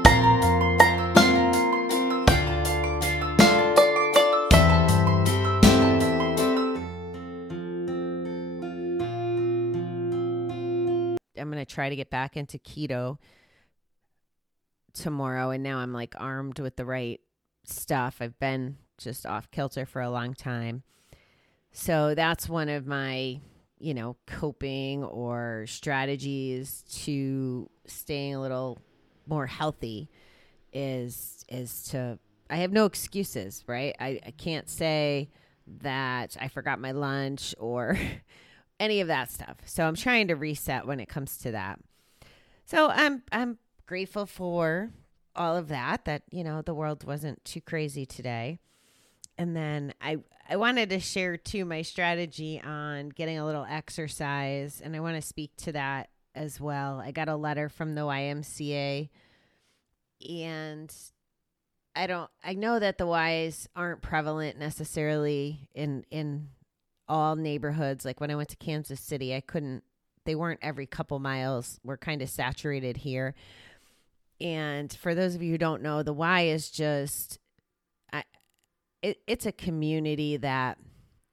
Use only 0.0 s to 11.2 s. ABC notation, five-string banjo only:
X:1
M:6/8
L:1/8
Q:3/8=54
K:F
V:1 name="Five-string banjo"
b2 b f2 z | g3 f d d | e4 z2 | z6 |
z6 |]